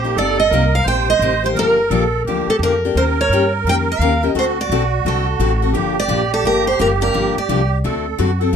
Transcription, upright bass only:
0.00 0.16 A#1 loud
0.17 0.51 G1 medium
0.51 0.85 C2 loud
0.86 1.19 A#1 medium
1.19 1.54 A1 loud
1.55 1.90 G1 medium
1.90 2.24 A#1 medium
2.25 2.46 D2 medium
2.47 muted upright bass stroke soft
2.59 2.94 F2 loud
2.95 3.29 D#2 medium
3.29 3.64 G2 medium
3.64 3.99 F2 medium
3.99 4.34 D#2 medium
4.35 4.69 D2 medium
4.70 5.04 B1 medium
5.05 5.39 C2 medium
5.39 5.73 A1 loud
5.74 6.08 G1 medium
6.08 6.43 A#1 medium
6.44 6.78 G1 medium
6.80 7.13 F#1 medium
7.15 7.35 G1 medium
7.37 muted upright bass stroke soft
7.49 7.83 C2 medium
7.85 8.18 D2 medium
8.19 8.53 F#2 loud

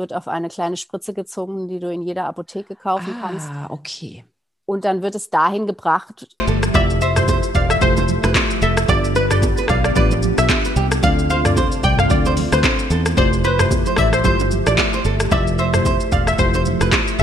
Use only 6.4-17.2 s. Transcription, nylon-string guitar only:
6.48 6.57 A4 medium
6.75 6.84 D5 loud
7.02 7.11 C5 medium
7.28 7.38 C5 medium
7.55 7.64 D5 medium
7.97 8.04 C5 medium
8.24 8.31 B4 medium
8.62 8.72 A4 medium
8.89 8.98 D5 medium
9.16 9.25 B4 medium
9.32 9.38 A4 medium
9.58 9.65 B4 medium
9.70 9.79 D5 medium
9.96 10.12 B4 loud
10.65 10.72 B4 medium
10.77 10.86 G4 medium
11.04 11.13 D5 loud
11.30 11.40 C5 medium
11.57 11.66 C5 medium
11.84 11.93 D5 medium
12.26 12.33 C5 medium
12.53 12.60 B4 medium
12.91 13.00 A4 medium
13.18 13.27 D5 medium
13.45 13.60 C5 medium
13.60 13.67 B4 medium
13.87 13.98 C5 medium
13.98 14.07 D5 medium
14.25 14.41 C5 medium
14.94 15.01 C5 medium
15.05 15.15 A4 medium
15.32 15.41 D5 loud
15.59 15.68 C5 medium
15.86 15.95 C5 medium
16.13 16.22 D5 medium
16.55 16.61 C5 medium
16.82 16.88 B4 medium

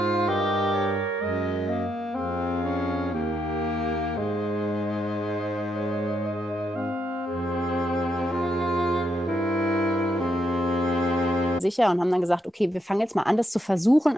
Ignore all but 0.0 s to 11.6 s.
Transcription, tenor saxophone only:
0.00 0.30 F4 medium
0.28 0.94 G4 medium
1.22 1.70 G#3 medium
1.69 2.16 A#3 medium
2.15 2.64 C4 medium
2.64 3.13 C#4 medium
3.14 4.19 A#3 medium
4.17 6.75 G#3 medium
6.76 8.34 C4 medium
8.32 9.10 F4 medium
9.27 10.18 E4 medium
10.20 11.60 C4 medium

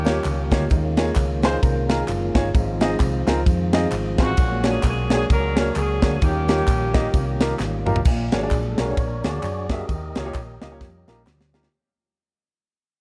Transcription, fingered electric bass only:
0.00 0.18 D#2 loud
0.25 0.48 C#2 medium
0.52 0.68 D2 medium
0.71 1.10 D#2 loud
1.16 1.56 C#2 loud
1.62 2.02 C2 loud
2.09 2.32 F#1 loud
2.35 2.52 G1 medium
2.55 2.94 G#1 loud
3.00 3.23 C2 loud
3.27 3.44 C#2 loud
3.46 3.86 F2 loud
3.92 4.15 G#1 loud
4.18 4.35 A1 medium
4.38 4.77 A#1 loud
4.83 5.23 B1 loud
5.30 5.69 C#2 loud
5.76 5.99 C#2 loud
6.03 6.19 D2 medium
6.22 6.61 D#2 loud
6.67 7.07 A#1 loud
7.14 7.53 C2 loud
7.60 7.83 G#1 medium
7.87 8.03 A1 medium
8.06 8.29 A#1 loud
8.32 8.49 G#1 loud
8.51 8.74 A#1 loud
8.79 8.95 B1 loud
8.97 9.20 A#1 loud
9.25 9.41 D2 loud
9.43 9.82 F#2 loud
9.89 10.12 D#2 loud
10.16 10.33 C#2 loud
10.35 10.58 A#1 loud
10.62 10.79 C#2 loud
10.81 11.04 F2 loud
11.08 11.24 A#1 loud
11.27 11.66 D2 loud

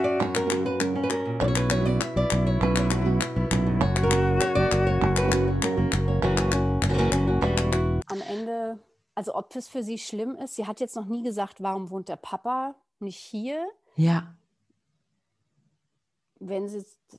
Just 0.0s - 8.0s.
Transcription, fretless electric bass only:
1.41 1.97 B1 medium
2.16 2.23 B1 medium
2.32 2.59 B1 medium
2.61 3.18 B1 medium
3.36 3.43 B1 medium
3.51 3.79 B1 medium
3.81 4.38 F#1 loud
4.57 4.64 F#1 medium
4.72 4.99 F#1 loud
5.02 5.58 F#1 loud
5.78 5.84 F#1 medium
5.93 6.20 F#1 medium
6.23 6.79 F#1 medium
6.82 7.09 F#1 medium
7.12 7.39 F#1 medium
7.43 7.98 E1 medium

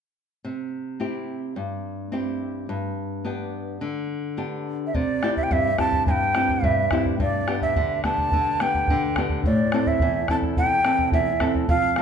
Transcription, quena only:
4.87 4.96 E5 medium
4.95 5.37 D5 medium
5.37 5.45 E5 medium
5.43 5.54 G5 medium
5.52 5.79 E5 medium
5.80 6.05 A5 medium
6.07 6.67 G5 medium
6.07 6.12 G#5 medium
6.65 7.06 E5 medium
7.22 7.60 D5 medium
7.62 8.01 E5 medium
8.05 8.63 A5 medium
8.62 9.17 G5 medium
9.46 9.89 D5 medium
9.87 10.29 E5 medium
10.30 10.36 A5 medium
10.58 11.09 G5 medium
11.14 11.52 E5 medium
11.69 12.01 F5 medium

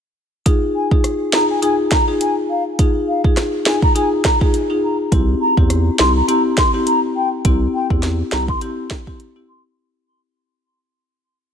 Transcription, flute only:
0.75 0.88 G#5 medium
1.34 1.46 A#5 medium
1.50 1.60 G#5 medium
1.63 1.75 G#5 medium
1.92 2.05 A#5 medium
2.21 2.34 G#5 medium
2.50 2.63 F5 medium
3.08 3.21 F5 medium
3.66 3.79 G#5 medium
3.83 3.93 A#5 medium
3.96 4.08 G#5 medium
4.25 4.38 A#5 medium
5.41 5.54 A#5 medium
5.99 6.12 C6 medium
6.16 6.26 A#5 medium
6.29 6.41 A#5 medium
6.58 6.71 C6 medium
6.87 6.99 A#5 medium
7.16 7.29 G5 medium
7.74 7.87 G5 medium
8.32 8.45 A#5 medium
8.49 8.59 C6 medium
9.49 9.62 C6 medium

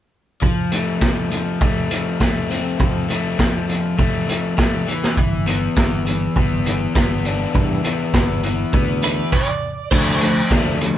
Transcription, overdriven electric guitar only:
0.42 1.01 F3 medium
0.72 1.60 A3 medium
1.02 1.30 F3 medium
1.31 1.90 F3 medium
1.61 2.20 A3 medium
1.91 2.78 F3 medium
2.21 3.07 A3 medium
2.50 3.98 C4 medium
2.79 3.36 F3 medium
3.08 3.96 A3 medium
3.38 3.67 F3 medium
3.68 4.26 F3 medium
3.98 4.55 A3 medium
4.27 4.87 F3 medium
4.57 4.87 A3 medium
4.87 5.16 E3 medium
5.17 5.75 E3 medium
5.46 6.35 B3 medium
5.76 6.05 E3 medium
6.06 6.65 E3 medium
6.36 6.94 B3 medium
6.66 7.54 E3 medium
6.95 7.84 B3 medium
7.26 8.74 D4 medium
7.55 8.14 E3 medium
7.85 8.72 B3 medium
8.15 8.43 E3 medium
8.44 9.02 E3 medium
8.73 9.32 B3 medium
9.03 9.32 E3 medium
9.92 10.20 F3 medium
9.92 10.20 A3 medium
9.92 10.20 D4 medium
10.21 10.48 F3 medium
10.21 10.48 A3 medium
10.50 10.78 F3 medium
10.50 10.79 A3 medium
10.50 10.79 D4 medium
10.81 10.97 F3 medium
10.81 10.97 A3 medium

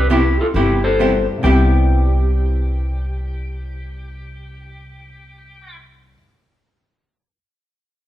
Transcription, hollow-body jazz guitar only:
0.10 0.22 C3 medium
0.10 0.22 G3 medium
0.10 0.22 B3 medium
0.10 0.22 E4 medium
0.10 0.22 G4 medium
0.55 0.77 C3 medium
0.55 0.78 G3 medium
0.55 0.78 B3 medium
0.55 0.78 E4 medium
0.55 0.78 G4 medium
0.99 1.11 C3 medium
0.99 1.11 G3 medium
0.99 1.12 B3 medium
0.99 1.12 E4 medium
0.99 1.12 G4 medium
1.43 6.16 C3 medium
1.43 6.17 G3 medium
1.43 6.18 B3 medium
1.43 6.19 E4 medium
1.43 6.19 G4 medium

